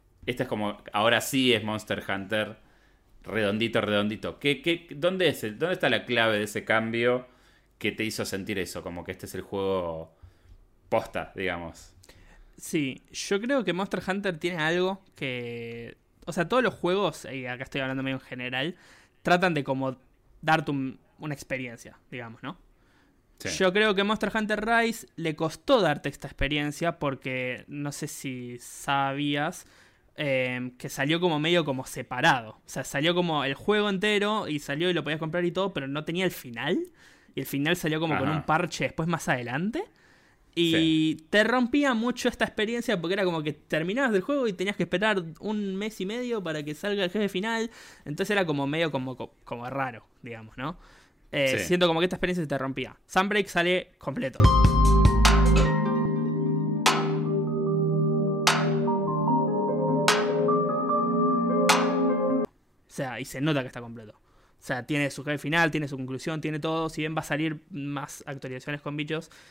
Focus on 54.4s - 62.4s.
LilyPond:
<<
  \new Staff \with { instrumentName = "Synth bell" } { \time 4/4 \key ees \major \tempo 4 = 149 c'''1 | bes''2 r4 d'''8 ees'''8 | d'''2 r4 bes''8 c'''8 | bes''2 r4 d'''8 ees'''8 |
d'''1 | }
  \new Staff \with { instrumentName = "Harp" } { \time 4/4 \key ees \major <g' c'' bes''>4. bes''4 c''8 bes''8 g'8 | d'8 g'8 d'''8 d'8 g'8 d'''8 d'8 g'8~ | g'4. d'''4 g'8 d'''8 d'8 | c'8 aes'8 c''8 c'8 aes'8 c''8 c'8 aes'8~ |
aes'4. c''4 aes'8 c''8 c'8 | }
  \new Staff \with { instrumentName = "Ambient pad" } { \time 4/4 \key ees \major << { c'1 | d''1~ | d''1~ | d''1~ |
d''1 | } \\ { <ees aes bes g'>1 | <ees g bes g'>1~ | <ees g bes g'>1 | <f c' aes'>1~ |
<f c' aes'>1 | } >> }
  \new Staff \with { instrumentName = "808-style bass" } { \clef bass \time 4/4 \key ees \major aes,,8 aes,,4 aes,,4. r4 | r1 | r1 | r1 |
r1 | }
  \new DrumStaff \with { instrumentName = "Drums" } \drummode { \time 4/4 <hh bd>8 <hh bd>8 hh8 <hh bd>8 <hc hh>8 hh16 ss16 r4 | r4 r4 hc4 r4 | r4 r4 hc4 r4 | r4 r4 hc4 r4 |
r4 r4 hc4 r4 | }
>>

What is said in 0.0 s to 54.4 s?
Este es como, ahora sí es Monster Hunter, redondito, redondito. ¿Qué, qué, dónde, es ¿Dónde está la clave de ese cambio que te hizo sentir eso? Como que este es el juego posta, digamos. Sí, yo creo que Monster Hunter tiene algo que... O sea, todos los juegos, y acá estoy hablando medio en general, tratan de como darte una experiencia, digamos, ¿no? Yo creo que Monster Hunter Rise le costó darte esta experiencia porque no sé si sabías em, que salió como medio como separado. O sea, salió como el juego entero y salió y lo podías comprar y todo, pero no tenía el final. Y el final salió como con un parche después más adelante. Y te rompía mucho esta experiencia porque era como que terminabas del juego y tenías que esperar un mes y medio para que salga el jefe final. Entonces era como medio como, como raro, digamos, ¿no? Eh, siento como que esta experiencia se te rompía. Sunbreak sale completo.